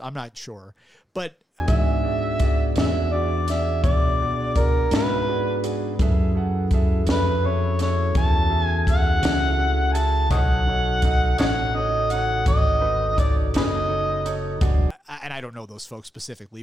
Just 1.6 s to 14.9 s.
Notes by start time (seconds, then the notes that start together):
1.66 G#2 B3 D4 F#4 G#4 D5 E5, kick, closed hi-hat
2.03 F#4 G#4 D5
2.39 F#4 G#4 D5, kick, closed hi-hat
2.75 E2 F#4 G#4 D5, snare, closed hi-hat
2.79 E5
3.12 F#4 G#4 D5
3.48 F#4 G#4 D5 E5, snare, closed hi-hat
3.83 B2 F#4 G#4 D5, kick, closed hi-hat
4.22 F#4 G#4 D5
4.56 F#4 G#4 A#4 D5, kick, closed hi-hat
4.91 G#2 F#4 G#4 B4 E5, snare, closed hi-hat
5.27 F#4 G#4 D5
5.64 F#4 G#4 D5, closed hi-hat
5.99 F#2 C#4 E4 F#4 G#4 A4 E5, kick, closed hi-hat
6.35 G#4 A4 F#5
6.71 G#4 A4 E5, kick, closed hi-hat
7.07 F2, snare, closed hi-hat
7.11 G#4 A4 B4 E5
7.43 G#4 A4 C#5 E5
7.79 G#4 A4 C#5 E5, snare, closed hi-hat
8.15 E2 G#4 A4 E5 A5, kick, closed hi-hat
8.50 G#4 A4 E5
8.64 G#5
8.87 G#4 A4 E5 F#5, kick, closed hi-hat
9.22 C#2 G#4 A4 E5, snare, closed hi-hat
9.58 G#4 A4 E5
9.92 G#4 A4 E5 G#5 A5, closed hi-hat
10.31 B1 C#3 D#4 F#4 A4 C#5 D#5 F#5, kick, closed hi-hat
10.67 D#4 A4 C#5
11.02 D#4 A4 D#5, kick, closed hi-hat
11.38 A1 D#4 A4 C#5 D#5 F#5, snare, closed hi-hat
11.75 D#4 A4 C#5 D#5
12.10 D#4 A4 C#5 F#5, closed hi-hat
12.46 G#1 D#4 A4 C#5 D#5, kick, closed hi-hat
12.80 D#4 A4 B4
13.17 D#4 A4 C#5 D5, kick, closed hi-hat
13.54 F#1 D#4 G#4 A4 B4 C#5 D#5, snare, closed hi-hat
13.88 D#4 A4 C#5
14.25 D#4 A4 C#5, closed hi-hat
14.61 E1 F#3 B3 D4 F#4 G#4 D5, kick, closed hi-hat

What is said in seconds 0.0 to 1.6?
I'm not sure, but